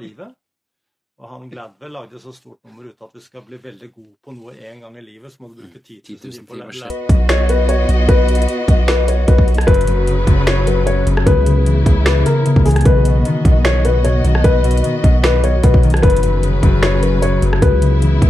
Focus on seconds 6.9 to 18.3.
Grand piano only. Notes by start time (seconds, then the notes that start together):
Already playing: B4
7.30 C#5
7.49 B4
7.69 C#5
8.08 B4
8.88 B4
9.08 C#5
9.28 B4
9.67 B4
10.47 C#5
10.67 B4
10.86 C#5
11.26 B4
12.06 B4
12.26 A#4
12.65 G#4
12.86 B4
13.65 C#5
13.85 B4
14.04 C#5
14.44 B4
15.24 B4
15.44 C#5
15.63 B4
16.02 B4
16.83 C#5
17.03 B4
17.22 C#5
17.62 B4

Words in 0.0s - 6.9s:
livet. Og han Gladwell lagde så stort nummer ut at vi skal bli veldig god på noe én gang i livet, så må du bruke 10 000 timer på å